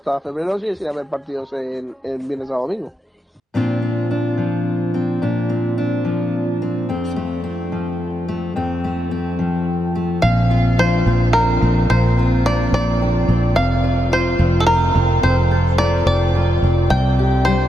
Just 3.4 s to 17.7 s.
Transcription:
3.54 A#2 F3 C4 D4 F4
3.82 C4
4.11 D4
4.37 F3
4.94 C4
5.22 A#2 D4
5.50 C4
5.78 D4
6.05 F3
6.62 C4
6.89 F2 C4
7.16 A3
7.44 C4
7.72 F3
8.28 A3
8.56 F2 C4
8.84 A3
9.11 C4
9.39 F3
9.95 A3
10.22 A#1 A#2 C4 F5
10.51 F4
10.78 F3 D4 C5
11.06 A#1 C4
11.33 F2 D4 A#4
11.62 A#1 C4
11.90 A#1 A#2 C4 C5
12.19 F4
12.46 F3 D4 D5
12.72 A#1 C4 D5
13.01 F2 D4
13.28 A#1 C4
13.56 F1 F2 C4 F5
13.84 F4
14.12 F4 C5
14.39 F1 C4
14.60 A4
14.66 F2 F4 A#4
14.95 F1 C4
15.22 F1 F2 C4 C5
15.51 A4
15.78 A3 F4 D5
16.06 F1 C4 D5
16.35 F2 F4
16.62 F1 C4
16.90 C2 C3 C4 G5
17.19 G4
17.45 G3 D4 C5

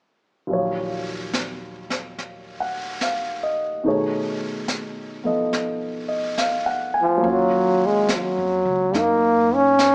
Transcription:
0.47 D#2 A#2 F3 F#3, brush sweep
0.53 C#5
1.33 snare, hi-hat pedal
1.90 snare
2.18 brush sweep, snare
2.60 F#5
3.01 F5, snare, hi-hat pedal
3.43 D#5
3.84 B2 D#3 A3 D#4 G#4, brush sweep
3.88 C#5
4.68 snare, hi-hat pedal
5.24 F3 B3 A4 D#5
5.53 brush sweep, snare
6.08 D#5
6.38 F5, snare, hi-hat pedal
6.66 F#5
6.94 G#5
7.01 F3
7.17 F#3 A#3
7.24 D#2 C#4, brush sweep
7.28 F#3 F4
7.86 G#3
8.09 snare, hi-hat pedal
8.15 F#3
8.38 F2
8.65 C#2
8.92 F#2 A#3 D#4, brush sweep, snare
8.99 A#3
9.55 C#4
9.79 snare, hi-hat pedal

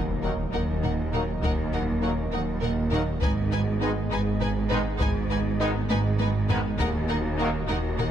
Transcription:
Already playing: D#1 D#2 F#3 A#3 A#4 D#5, impact
0.23 D#3 F#3 A#3 D#4 A#4 F#5
0.52 D#2 D#4 A#4 F#5
0.83 D#4 A#4 F#5, taiko low-mid
1.11 D#3 F#3 A#3 D#4 A#4 F#5, taiko low-mid
1.43 D#2 D#4 A#4 F#5, taiko
1.73 D#4 A#4 F#5
2.01 D#3 F#3 A#3 D#4 A#4 F#5
2.32 D#2 D#4 A#4 F#5
2.61 D#4 A#4 F#5, taiko low-mid
2.91 D#3 F#3 A#3 D#4 A#4 F#5, taiko low-mid
3.21 G#1 G#2 D#3 B3 D#4 G#4 B4 D#5 G#5, taiko
3.51 D#4 B4 G#5
3.80 D#3 G#3 B3 D#4 B4 G#5
4.11 G#1 G#2 D#4 B4 G#5
4.40 D#4 B4 G#5, taiko low-mid
4.69 D#3 G#3 B3 D#4 B4 G#5, taiko low-mid
4.99 G#1 G#2 D#4 B4 G#5, taiko
5.30 D#4 B4 G#5, taiko rim
5.60 D#3 G#3 B3 D#4 B4 G#5
5.89 G#1 G#2 D#4 B4 G#5, taiko high
6.19 D#4 B4 G#5, taiko high
6.49 D#3 G#3 B3 D#4 B4 G#5, taiko low
6.79 D#1 D#2 D#3 A#3 D#4 F#4 A#4 D#5 F#5, taiko
7.08 D#4 A#4 F#5
7.38 D#3 F#3 A#3 D#4 A#4 F#5
7.68 D#2 D#4 A#4 F#5, taiko rim
7.98 D#4 A#4 F#5, taiko low-mid

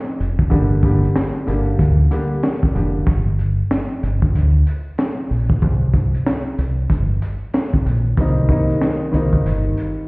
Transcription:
Already playing: D#3 G3 A#3 C4 D#4
0.20 F1, closed hi-hat
0.39 kick
0.50 G1 D3 G3 A#3 D4 G4, kick, closed hi-hat
0.83 D3 G3 A#3 D4 G4, kick, closed hi-hat
1.03 closed hi-hat
1.16 snare, closed hi-hat
1.47 G1 D3 G3 A#3 D4 G4, closed hi-hat
1.79 D2, kick, closed hi-hat
2.11 D3 G3 A#3 D4 G4, closed hi-hat
2.43 snare, closed hi-hat
2.63 kick
2.74 F1 D3 G3 A#3 D4 G4, closed hi-hat
3.07 G1, kick, closed hi-hat
3.39 closed hi-hat
3.71 snare, closed hi-hat
4.03 G1, closed hi-hat
4.22 kick
4.35 D2, closed hi-hat
4.67 closed hi-hat
4.98 snare, closed hi-hat
5.31 A#1, open hi-hat
5.50 kick
5.62 C2, kick, closed hi-hat
5.94 kick, closed hi-hat
6.14 closed hi-hat
6.26 snare, closed hi-hat
6.58 C2, closed hi-hat
6.90 G1, kick, closed hi-hat
7.22 closed hi-hat
7.54 snare, closed hi-hat
7.74 kick
7.86 A#1, closed hi-hat
8.17 C2 D#3 G3 A#3 C4 D#4, kick, closed hi-hat
8.49 D#3 G3 A#3 C4 D#4, kick, closed hi-hat
8.69 closed hi-hat
8.82 snare, closed hi-hat
9.12 C2 D#3 G3 A#3 C4 D#4, closed hi-hat
9.33 kick
9.46 G1, closed hi-hat
9.77 closed hi-hat

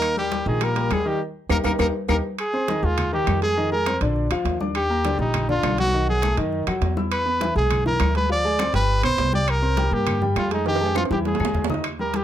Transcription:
Already playing: D#2 D#3 A#3 D#4 A#4 D#5
0.02 high timbale, claves
0.17 G3 G4 A#4, high conga
0.32 high conga, high timbale
0.46 A#1 D#3 G#3 D#4 G#4 D#5, high conga
0.61 G3 A#3 G4 A#4, high conga, high timbale, claves
0.76 G3 G4 A#4, high conga, high timbale
0.91 D#2 G#3 G#4, high conga, high timbale, low timbale, claves
1.05 D#3 G3 D#4 G4 D#5
1.49 D#2 A#3 D#4 G4 A#4, high conga, high timbale, claves
1.64 D#2 A#3 D#4 G4 A#4, high conga, high timbale, claves
1.79 D#2 A#3 D#4 G4 A#4, high conga, high timbale, claves
2.09 D#2 A#3 D#4 G4 A#4, high conga, high timbale, claves
2.39 G#4, high conga, high timbale, claves
2.53 C4 C5 C6, high conga
2.68 D#3 D#4 D#5, high conga, high timbale, low timbale
2.83 D#2 G#3 F4 G#4 G#5, high conga
2.98 high conga, low conga, high timbale, claves
3.13 D#3 D#4 G4 D#5, high conga
3.27 F2, high conga, high timbale, low timbale, claves
3.42 G#3 G#4 G#5, high timbale
3.57 D#3 D#4 D#5, high conga
3.72 G#3 G#4 A#4 G#5, high conga
3.86 C4 C5 C6, high conga, high timbale, low timbale, claves
4.01 A#1 D3 D4 D5, high conga, high timbale
4.16 high conga
4.30 D2 F3 F4 F5, high conga, high timbale, claves
4.45 D#2, high conga, high timbale, low timbale
4.60 D4 D5 D6, high conga
4.75 G4, high conga, high timbale, claves
4.90 A#3 A#4 A#5, high conga
5.05 D3 D4 D5, high conga, high timbale, low timbale
5.19 A#1 G3 D#4 G4 G5, high conga
5.34 high conga, low conga, high timbale, claves
5.49 D3 D4 F4 D5, high conga, low conga
5.63 B1, high conga, high timbale, low timbale, claves
5.78 F#3 F#4 F#5, high conga, high timbale
5.93 D#3 D#4 D#5, high conga
6.08 F#3 F#4 G#4 F#5, high conga
6.22 A3 A4 A5, high conga, high timbale, low timbale, claves
6.37 F#2 D#3 D#4 D#5, high conga, high timbale
6.52 high conga
6.67 F2 F#3 F#4 F#5, high conga, high timbale, claves
6.81 E2, high conga, high timbale, low timbale
6.97 E4 E5 E6, high conga
7.12 B4, high timbale, claves
7.26 B3 B4 B5, high conga
7.41 E3 E4 E5, high conga, high timbale, low timbale
7.55 B1 G#3 G#4 G#5, high conga
7.71 high conga, low conga, high timbale, claves
7.86 E3 E4 A#4 E5, high conga, low conga
8.00 D2, high conga, high timbale, low timbale, claves
8.15 G#3 G#4 B4 G#5, high conga, high timbale
8.29 F3 F4 D5 F5, high conga
8.44 G#3 G#4 G#5, high conga
8.59 C4 C5 C6, high conga, high timbale, low timbale, claves
8.73 G1 G3 G4 B4 G5, high timbale
8.89 high conga
9.03 B1 B3 B4 C5 B5, high conga, high timbale, claves
9.18 C2, high conga, high timbale, low timbale
9.33 G4 D5 G5 G6, high conga
9.48 A#4, high conga, high timbale, claves
9.62 C4 C5 C6, high conga
9.77 G3 G4 G5, high conga, high timbale, low timbale
9.91 G2 A#3 G4 A#4 A#5, high conga
10.07 high conga, low conga, high timbale, claves
10.22 G3 G4 G5, high conga, low conga
10.36 F2 F4, high conga, high timbale, low timbale, claves
10.51 G#3 D#4 G#4 G#5, high timbale
10.66 D#3 D#4 G4 D#5, high conga, high timbale
10.76 high timbale
10.81 G#3 G#4 G#5, high conga
10.86 high timbale
10.95 C4 F4 C5 C6, high conga, high timbale, claves
11.05 high timbale
11.11 E2 E3 E4 G4 E5, high conga
11.25 G#4, high conga, low timbale
11.35 low timbale
11.39 E2 G#3 G#4 G#5, low conga, claves
11.45 low timbale
11.54 D#2, low conga, low timbale
11.64 low timbale
11.70 D#4 D#5 D#6, low conga
11.74 low timbale
11.84 high conga, high timbale, claves
11.99 G3 G4 A#4, high conga
12.14 G4, high conga, high timbale, low timbale

